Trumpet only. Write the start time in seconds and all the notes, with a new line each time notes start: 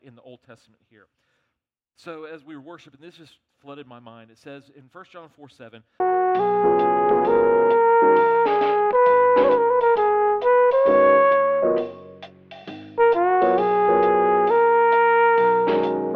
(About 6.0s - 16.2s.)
Already playing: F#4
6.40 G#4
7.28 A#4
8.47 G#4
8.93 B4
9.44 C#5
9.49 B4
9.58 A#4
9.71 B4
9.81 A#4
9.97 G#4
10.44 B4
10.73 C#5
12.98 A#4
13.15 F#4
13.58 G#4
14.50 A#4